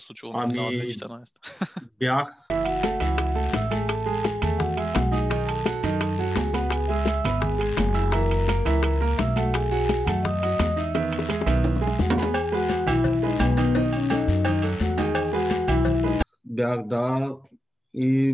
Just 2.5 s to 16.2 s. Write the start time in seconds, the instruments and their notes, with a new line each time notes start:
Already playing: upright bass F#1, upright piano E3 E5, vibraphone E5 E6
2.50 upright piano E4
2.64 vibraphone F#4 F#5, high conga, high timbale, maracas
2.83 upright piano A3 A4 A5, high bongo, high conga, high timbale, short guiro, maracas
3.00 upright bass C#2, upright piano E3 E4 E5, high bongo, high conga, high timbale, short guiro, maracas
3.18 high bongo, high conga, high timbale, long guiro, maracas
3.35 upright piano A3 A4 A5, high bongo, high conga, maracas
3.53 upright bass A1, vibraphone E5 E6, high bongo, low bongo, high conga, high timbale, short guiro, maracas
3.70 upright piano A3 A4 A5, vibraphone G#4 G#5, high bongo, high conga, high timbale, short guiro, maracas
3.88 vibraphone A4 A5, high bongo, high conga, high timbale, long guiro, maracas
4.04 upright piano G#3 G#4 G#5, vibraphone A4 A5, high conga, maracas
4.23 vibraphone G#4 G#5, high bongo, high conga, high timbale, short guiro, maracas
4.42 upright bass E2, upright piano A3 A4 A5, high conga, low conga, high timbale, short guiro, maracas
4.58 vibraphone F#4 F#5, high bongo, high conga, low conga, long guiro, maracas
4.77 upright piano G#3 G#4 G#5, vibraphone E5 E6, high conga, high timbale, maracas
4.93 upright bass B1, vibraphone F#4 F#5, high bongo, low bongo, high conga, high timbale, low timbale, short guiro, maracas
5.12 upright piano D#4 D#5 D#6, vibraphone G#4 G#5, high conga, short guiro, maracas
5.30 upright piano D#3 D#4 D#5, high bongo, high timbale, long guiro, maracas
5.47 vibraphone A4 A5, high conga, high timbale, maracas
5.66 upright piano F#3 F#4 F#5, high bongo, high conga, high timbale, short guiro, maracas
5.83 upright bass F#2, upright piano D#3 D#4 D#5, high bongo, high conga, high timbale, short guiro, maracas
6.01 high bongo, high conga, high timbale, long guiro, maracas
6.19 upright piano F#3 F#4 F#5, high bongo, high conga, maracas
6.35 upright bass C#2, vibraphone G#4 G#5, high bongo, low bongo, high conga, high timbale, low timbale, short guiro, maracas
6.53 upright piano B3 B4 B5, vibraphone F#4 F#5, high bongo, high conga, high timbale, short guiro, maracas
6.69 vibraphone G#4 G#5, high bongo, high conga, high timbale, long guiro, maracas
6.88 upright piano G#3 G#4 G#5, vibraphone E5 E6, high conga, maracas
7.05 vibraphone E5 E6, high bongo, high conga, high timbale, short guiro, maracas
7.24 upright bass G#1, upright piano B3 B4 B5, high conga, low conga, high timbale, short guiro, maracas
7.41 vibraphone G#4 G#5, high bongo, high conga, low conga, long guiro, maracas
7.58 upright piano G#3 G#4 G#5, high conga, high timbale, maracas
7.77 upright bass F#1, high bongo, low bongo, high conga, high timbale, low timbale, short guiro, maracas
7.93 upright piano E4 E5 E6, vibraphone G#4 G#5, short guiro, maracas
8.11 upright piano E3 E4 E5, vibraphone A#4 A#5, high bongo, high conga, high timbale, long guiro, maracas
8.31 high conga, high timbale, maracas
8.48 upright piano A#3 A#4 A#5, high bongo, high conga, high timbale, short guiro, maracas
8.65 upright bass C#2, upright piano E3 E4 E5, high bongo, high conga, high timbale, short guiro, maracas
8.83 high bongo, high conga, high timbale, long guiro, maracas
9.01 upright piano A#3 A#4 A#5, high bongo, high conga, maracas
9.18 upright bass B1, vibraphone E5 E6, high bongo, low bongo, high conga, high timbale, short guiro, maracas
9.36 upright piano A3 A4 A5, vibraphone F#4 F#5, high bongo, high conga, high timbale, short guiro, maracas
9.54 vibraphone G#4 G#5, high bongo, high timbale, long guiro, maracas
9.71 upright piano F#3 F#4 F#5, vibraphone G#4 G#5, high conga, maracas
9.89 high bongo, high conga, high timbale, short guiro, maracas
10.05 upright bass F#2, upright piano A3 A4 A5, vibraphone F#4 F#5, high conga, low conga, high timbale, short guiro, maracas
10.23 vibraphone D#5 D#6, high bongo, high conga, low conga, long guiro, maracas
10.40 upright piano F#3 F#4 F#5, vibraphone D#5 D#6, high conga, high timbale, maracas
10.59 upright bass E2, high bongo, low bongo, high conga, high timbale, low timbale, short guiro, maracas
10.76 upright piano D#4 D#5 D#6, vibraphone E5 E6, short guiro, maracas
10.94 upright piano D#3 B3 E5, high bongo, high conga, high timbale, long guiro, maracas
11.12 high conga, high timbale, maracas
11.19 high bongo
11.28 upright piano G#3 G#4 G#5, high conga, high timbale, short guiro, maracas
11.41 high bongo
11.46 upright bass B1, upright piano D#3 B3 E5, high conga, high timbale, short guiro, maracas
11.64 low bongo, high conga, high timbale, long guiro, maracas
11.76 low bongo
11.81 upright piano G#3 G#4 G#5, high conga, maracas
11.87 low bongo
11.99 upright bass E2, vibraphone F#4 F#5, low bongo, high conga, short guiro, maracas
12.10 low bongo, low timbale
12.17 upright piano B3 B4 B5, vibraphone G#4 G#5, high conga, short guiro, maracas
12.23 low bongo, low timbale
12.34 cowbell, high conga, low agogo, long guiro, maracas
12.52 upright piano G#3 G#4 B4, vibraphone F#4 F#5, high conga, maracas
12.69 cowbell, high conga, low agogo, short guiro, maracas
12.86 upright bass B1, upright piano E3 E4 E5, vibraphone E4 E5, high conga, low conga, low agogo, short guiro, maracas
13.04 cowbell, high conga, low conga, long guiro, maracas
13.22 upright piano G#3 G#4 B4, vibraphone D#4 D#5, high conga, maracas
13.39 upright bass B1, vibraphone B3 B4, cowbell, high conga, low timbale, low agogo, short guiro, maracas
13.57 upright piano D#3 D#4 D#5, vibraphone B3 B4, cowbell, low agogo, short guiro, maracas
13.75 upright piano D#3 D#4 D#5, vibraphone D#4 D#5, cowbell, long guiro, maracas
13.93 vibraphone C#5, high conga, low agogo, maracas
13.97 vibraphone C#4
14.10 upright piano F#3 F#4 A4, vibraphone D#4 D#5, cowbell, high conga, low agogo, short guiro, maracas
14.28 upright bass F#2, high conga, short guiro, maracas
14.45 upright piano D#3 D#4 D#5, cowbell, high conga, low agogo, long guiro, maracas
14.62 upright piano F#3 F#4 A4, high conga, low agogo, maracas
14.80 upright bass E2, vibraphone F#4 F#5, cowbell, high conga, short guiro, maracas
14.97 upright piano D#3 D#4 D#5, vibraphone G#4 G#5, cowbell, high conga, low agogo, short guiro, maracas
15.15 cowbell, high conga, low agogo, long guiro, maracas
15.33 upright piano G#3 G#4 B4, vibraphone F#4 F#5, high conga, maracas
15.50 cowbell, high conga, low agogo, short guiro, maracas
15.67 upright bass B1, upright piano E3 E4 E5, vibraphone E4 E5, high conga, low conga, low agogo, short guiro, maracas
15.85 cowbell, high conga, low conga, long guiro, maracas
16.04 upright piano G#3 G#4 B4, vibraphone D#4 D#5, high conga, maracas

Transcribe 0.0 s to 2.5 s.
е случило на Ами, финала 2014. Бях,